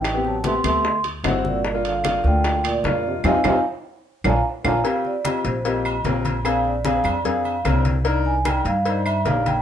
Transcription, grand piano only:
\new Staff \with { instrumentName = "Grand piano" } { \time 4/4 \key ees \major \tempo 4 = 150 r16 <ces' c' g'>8 r16 <ces' c' g'>16 r16 <ces' c' g'>8 r4 <c' fes' fis'>4 | r16 <bes d' f'>8 r16 <bes d' f'>16 r16 <bes d' f'>4 r8 <bes d' f'>4 | <c' ees' f'>8 <c' ees' f'>8 r4. <bes d' f'>8 r8 <bes d' f'>8 | <c' f' g'>8. r16 <c' f' g'>8. r16 <c' f' g'>8. r16 <c' f' bes'>8. r16 |
<c' d' aes'>8. r16 <c' d' aes'>8. r16 <c' d' aes'>8. r16 <c' d' bes'>8. r16 | <d' ees' bes'>8. r16 <d' ees' bes'>8. r16 <d' ees' c''>8. r16 <d' ees' bes'>8. r16 | }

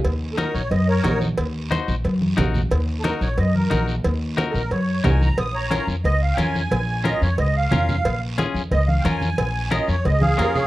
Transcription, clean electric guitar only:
\new Staff \with { instrumentName = "Clean electric guitar" } { \time 4/4 \key ees \dorian \tempo 4 = 180 r4 <ees' ges' bes'>8 r4. <ees' ges' bes'>8 r8 | r4 <ees' ges' c''>8 r4. <ees' ges' bes'>8 r8 | r4 <ees' ges' bes'>8 r4. <ees' ges' bes'>8 r8 | r4 <ees' ges' bes'>8 r4. <ees' ges' bes'>8 r8 |
r4 <des' f' bes'>8 r4. <des' f' bes'>8 r8 | r4 <des' f' bes'>8 r4. <des' f' bes'>8 r8 | r4 <des' f' aes'>8 r4. <des' f' bes'>8 r8 | r4 <des' f' bes'>8 r4. <des' f' bes'>8 r8 | }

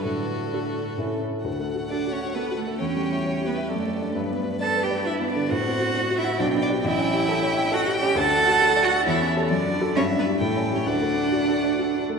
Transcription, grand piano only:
\new Staff \with { instrumentName = "Grand piano" } { \time 3/4 \key d \major \tempo 4 = 133 a,4 <d' fis' a'>4 <a, cis' e' a'>4 | \tuplet 3/2 { d,8 a8 fis'8 a'8 fis'8 fis''8 a'8 fis'8 a8 } | \tuplet 3/2 { e,8 g8 e'8 cis''8 g'8 e''8 fis,8 a8 <d' d''>8 } | \tuplet 3/2 { g,8 b8 d'8 d''8 b'8 d''8 d'8 b8 d8 } |
\tuplet 3/2 { a,8 c'8 fis'8 c''8 fis'8 fis''8 b,,8 b8 <g' d''>8 } | \tuplet 3/2 { a,,8 cis'8 g'8 a'8 cis''8 g''8 a'8 g'8 cis'8 } | \tuplet 3/2 { d,8 d'8 fis'8 a'8 d''8 fis''8 e,8 cis'8 <g' a'>8 } | \tuplet 3/2 { fis,8 d'8 <fis' a'>8 g,8 d'8 <e' g'>8 a,8 cis'8 <e' g'>8 } |
\tuplet 3/2 { d,8 a8 d'8 fis'8 a'8 d''8 fis'8 d'8 a8 } | }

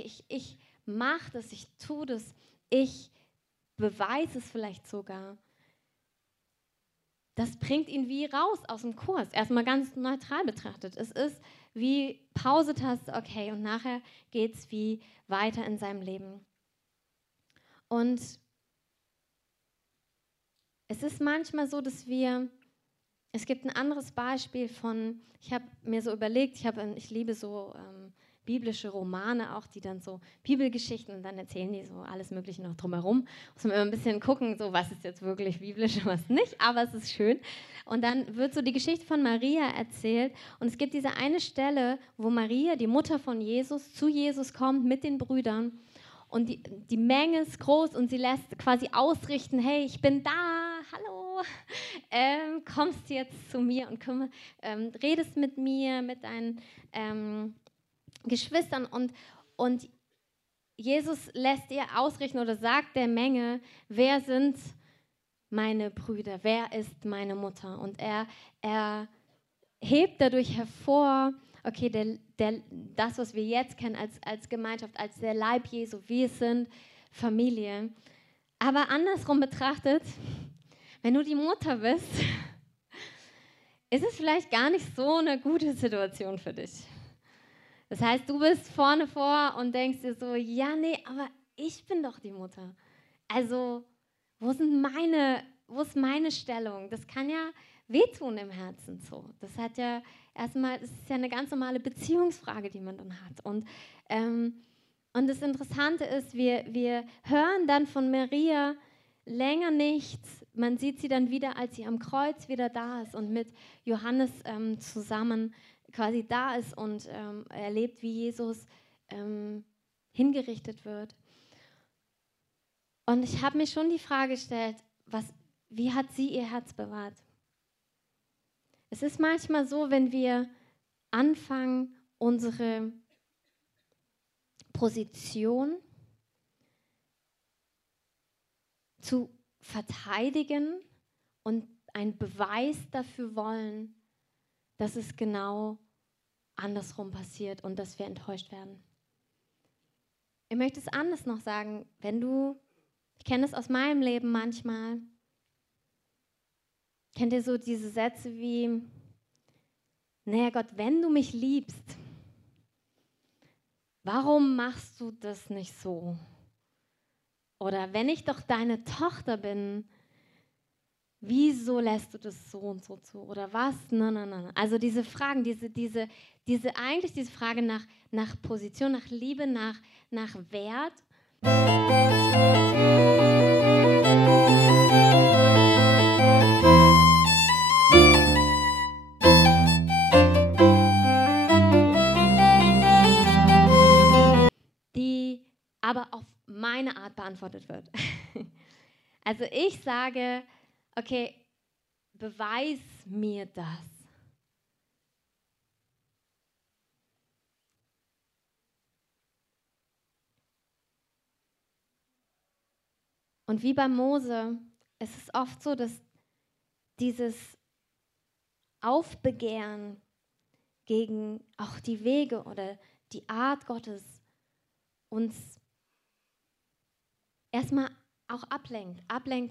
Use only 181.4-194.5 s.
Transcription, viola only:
\new Staff \with { instrumentName = "Viola" } { \time 3/4 \key a \minor \tempo 4 = 138 c'8 e'8 c'8 e'8 c'8 e'8 | d'8 e'8 d'8 e'8 d'8 e'8 | c'8 e'8 c'8 e'8 c'8 e'8 | c'8 e'8 c'8 e'8 c'8 e'8 |
\key c \major e'8 r2 r8 | f'8 r2 r8 | e'8 r4. d'8 r8 | e'8 r8 c'8 d'8 e'8 f'8 |
g2.~ | g2. | }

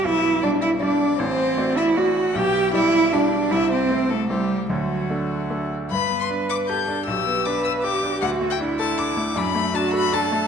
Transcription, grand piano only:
\new Staff \with { instrumentName = "Grand piano" } { \time 3/4 \key g \major \tempo 4 = 155 <b,, b,>4 <g g' d''>4 <g g' d''>4 | <a,, a,>4 <a fis' d''>4 <a fis' d''>4 | <b,, b,>4 <g g' d''>4 <g g' d''>4 | <c, c>4 <a e' c''>4 <a e' c''>4 |
<d, d>4 <a d' a'>4 <a d' a'>4 | g,8 b8 d'8 b'8 g'8 d'8 | b,,8 b8 d'8 b'8 g'8 d'8 | d,8 a8 d'8 a'8 d'8 a8 |
fis,8 a8 d'8 a'8 d'8 a8 | }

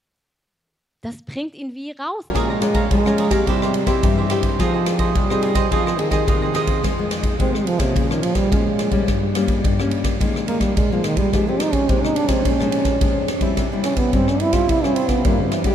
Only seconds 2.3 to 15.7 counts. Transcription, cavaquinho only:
\new Staff \with { instrumentName = "Cavaquinho" } { \time 4/4 \key f \minor \tempo 4 = 107 <aes' des'' f'' bes''>16 <des'' f'' bes''>16 r16 <des'' f'' bes''>8 <des'' f'' bes''>16 <aes' des'' f'' bes''>16 <des'' f'' bes''>16 <e' g' c'' e''>16 <g' c'' e''>16 r16 <g' c'' e''>16 <e' g' c'' e''>16 <g' c'' e''>16 <e' g' c'' e''>8 | <f' aes' c'' ees''>16 <aes' c'' ees''>16 r16 <aes' c'' ees''>8 <aes' c'' ees''>16 <f' aes' c'' ees''>16 <aes' c'' ees''>16 <f' aes' c'' ees''>16 <aes' c'' ees''>16 r16 <aes' c'' ees''>16 <f' aes' c'' ees''>16 <aes' c'' ees''>16 <f' aes' c'' ees''>8 | r1 | r1 |
r1 | r1 | }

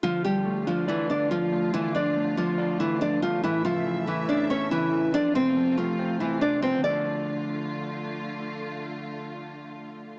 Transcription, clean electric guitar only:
\new Staff \with { instrumentName = "Clean electric guitar" } { \clef bass \time 4/4 \key d \minor \tempo 4 = 141 d8 f8 a8 d'8 d''8 d8 f8 a8 | d8 f8 a8 d'8 d''8 d8 f8 a8 | a,8 cis8 e8 a8 cis'8 a,8 cis8 e8 | f,8 c8 f8 a8 c'8 f,8 c8 f8 |
<d f a d'>1~ | <d f a d'>1 | }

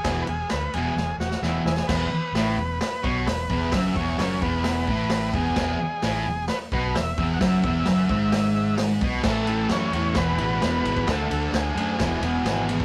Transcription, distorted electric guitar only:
\new Staff \with { instrumentName = "Distorted electric guitar" } { \clef bass \time 4/4 \key e \mixolydian \tempo 4 = 130 <e, b, e>8 r4 <e, b, e>8 r4 <e, b, e>8 r8 | e,8 r8 a,8 e,8 r8 b,8 e,8 e,8 | fis,8 e,8 fis,8 e,4 a,4 e,8 | e,8 r8 a,8 e,8 r8 b,8 e,8 e,8 |
fis,8 e,8 fis,8 gis,2 b,8 | <a, e a>8 <e a>8 <a, e a>8 <a, e a>8 <e, b, e>8 <e, b, e>8 <e, b, e>8 <b, e>8 | <d a d'>8 <a d'>8 <d a d'>8 <d a d'>8 <e, b, e>8 <e, b, e>8 <e, b, e>8 <b, e>8 | }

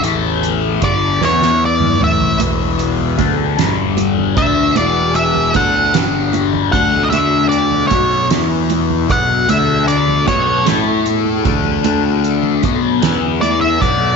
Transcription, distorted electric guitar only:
\new Staff \with { instrumentName = "Distorted electric guitar" } { \clef bass \time 6/8 \key d \lydian \tempo 4. = 51 <a, e a>4 <g, d g>8 <e b e'>4 <a, e a>8 | <e, b, e>4 <d a d'>8 <g, d g>4 <d a d'>8 | <e, b, e>4 <d a d'>8 <g, d g>4 <d a d'>8 | <d a d'>4 <b, fis b>8 <e b e'>4 <b, fis b>8 |
<d a d'>4 <b, fis b>8 <a e' a'>4 <d a d'>8 | <d a d'>4 <b, fis b>8 <e b e'>4 <b, fis b>8 | }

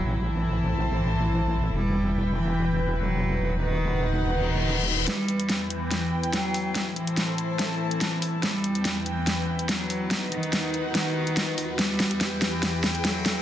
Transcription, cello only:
\new Staff \with { instrumentName = "Cello" } { \clef bass \time 4/4 \key e \minor \tempo 4 = 143 fis8 e4. e2 | g4. e4. fis4~ | fis8 dis4. dis2 | g4. e4. fis4~ |
fis8 e4. e2 | g4. e4. fis4~ | fis8 dis4. dis2 | g4. e4. fis4 | }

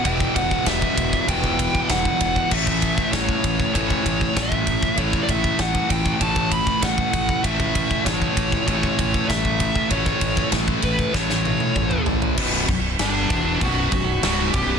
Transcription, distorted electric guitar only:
\new Staff \with { instrumentName = "Distorted electric guitar" } { \clef bass \time 4/4 \key a \mixolydian \tempo 4 = 97 <e, b, e>2 <e, b, e>2 | <a, e a>2 <a, e a>2 | <a, e a>2 <a, e a>2 | <a, e a>2 <a, e a>2 |
<a, e a>2 <a, e a>2 | <b,, fis, b,>8 <b,, fis,>8 <g, d g>8 <e, b, e>8 <b,, fis, b,>8 <b,, fis,>8 <cis, gis, cis>8 <b,, fis, b,>8 | }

